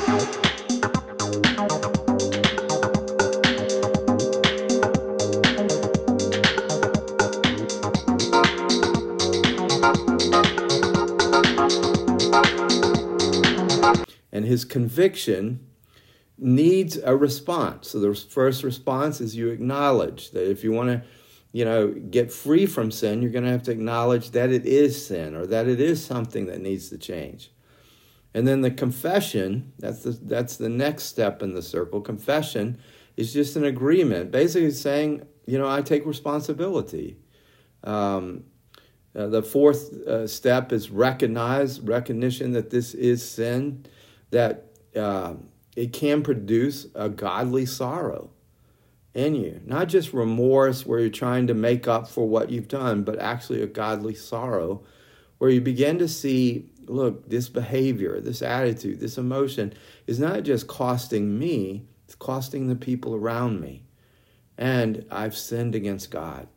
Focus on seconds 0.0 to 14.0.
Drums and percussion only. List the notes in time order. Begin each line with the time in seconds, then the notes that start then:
0.08 closed hi-hat, high conga
0.19 open hi-hat
0.33 closed hi-hat
0.44 kick, clap, closed hi-hat
0.58 closed hi-hat
0.69 open hi-hat, high conga
0.83 cross-stick, closed hi-hat
0.94 kick, closed hi-hat
1.20 open hi-hat
1.33 closed hi-hat
1.44 kick, clap, closed hi-hat, high conga
1.58 closed hi-hat
1.69 open hi-hat
1.83 closed hi-hat
1.94 kick, closed hi-hat
2.08 closed hi-hat, high conga
2.19 open hi-hat
2.33 clap, closed hi-hat
2.44 kick, clap, closed hi-hat
2.58 cross-stick, closed hi-hat
2.69 open hi-hat
2.83 cross-stick, closed hi-hat
2.94 kick, closed hi-hat
3.08 closed hi-hat
3.19 cross-stick, open hi-hat
3.33 closed hi-hat
3.44 kick, clap, closed hi-hat, high conga
3.58 closed hi-hat
3.69 open hi-hat
3.83 closed hi-hat
3.94 kick, closed hi-hat
4.08 closed hi-hat, high conga
4.19 open hi-hat
4.33 closed hi-hat
4.44 kick, clap, closed hi-hat
4.58 closed hi-hat
4.69 open hi-hat, high conga
4.83 cross-stick, closed hi-hat
4.94 kick, closed hi-hat
5.19 open hi-hat
5.33 closed hi-hat
5.44 kick, clap, closed hi-hat, high conga
5.58 closed hi-hat
5.69 open hi-hat
5.83 closed hi-hat
5.94 kick, closed hi-hat
6.08 closed hi-hat, high conga
6.19 open hi-hat
6.33 clap, closed hi-hat
6.44 kick, clap, closed hi-hat
6.58 cross-stick, closed hi-hat
6.69 open hi-hat
6.83 cross-stick, closed hi-hat
6.94 kick, closed hi-hat
7.08 closed hi-hat
7.19 cross-stick, open hi-hat
7.33 closed hi-hat
7.44 kick, clap, closed hi-hat, high conga
7.58 closed hi-hat
7.69 open hi-hat
7.83 closed hi-hat
7.94 kick, closed hi-hat, tambourine
8.08 closed hi-hat, high conga
8.19 open hi-hat, tambourine
8.33 closed hi-hat, tambourine
8.44 kick, clap, closed hi-hat, tambourine
8.58 closed hi-hat
8.69 open hi-hat, tambourine, high conga
8.83 cross-stick, closed hi-hat, tambourine
8.94 kick, closed hi-hat, tambourine
9.19 open hi-hat, tambourine
9.33 closed hi-hat, tambourine
9.44 kick, clap, closed hi-hat, tambourine, high conga
9.58 closed hi-hat
9.69 open hi-hat, tambourine
9.83 closed hi-hat, tambourine
9.94 kick, closed hi-hat, tambourine
10.08 closed hi-hat, high conga
10.19 open hi-hat, tambourine
10.33 clap, closed hi-hat, tambourine
10.44 kick, clap, closed hi-hat, tambourine
10.58 cross-stick, closed hi-hat
10.69 open hi-hat, tambourine
10.83 cross-stick, closed hi-hat, tambourine
10.94 kick, closed hi-hat, tambourine
11.08 closed hi-hat
11.19 cross-stick, open hi-hat, tambourine
11.33 closed hi-hat, tambourine
11.44 kick, clap, closed hi-hat, tambourine, high conga
11.58 closed hi-hat
11.69 open hi-hat, tambourine
11.83 closed hi-hat, tambourine
11.94 kick, closed hi-hat, tambourine
12.08 closed hi-hat, high conga
12.19 open hi-hat, tambourine
12.33 closed hi-hat, tambourine
12.44 kick, clap, closed hi-hat, tambourine
12.58 closed hi-hat
12.69 open hi-hat, tambourine, high conga
12.83 cross-stick, closed hi-hat, tambourine
12.94 kick, closed hi-hat, tambourine
13.19 open hi-hat, tambourine
13.33 closed hi-hat, tambourine
13.44 kick, clap, closed hi-hat, tambourine, high conga
13.58 closed hi-hat
13.69 open hi-hat, tambourine
13.83 closed hi-hat, tambourine
13.94 kick, closed hi-hat, tambourine